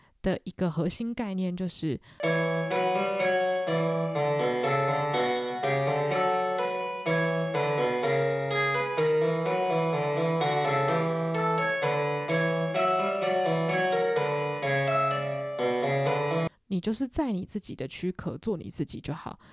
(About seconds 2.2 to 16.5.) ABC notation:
X:1
M:3/4
L:1/16
Q:1/4=63
K:Bm
V:1 name="Harpsichord"
c2 B2 c2 d4 A2 | F2 G2 A2 B2 c2 B2 | ^A2 ^G B A2 B4 F =A | [K:Amix] G2 A c B2 c2 e2 d2 |
c ^A B2 c e d4 B2 |]
V:2 name="Harpsichord" clef=bass
E,2 F, G, F,2 E,2 D, B,, C, D, | B,,2 C, D, F,4 E,2 D, B,, | C,4 ^D, E, F, E, =D, E, D, C, | [K:Amix] E,4 D,2 E,2 F, G, F, E, |
F,2 D,2 C,4 B,, C, D, E, |]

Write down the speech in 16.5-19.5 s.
你就是在你自己的躯壳做你自己就好。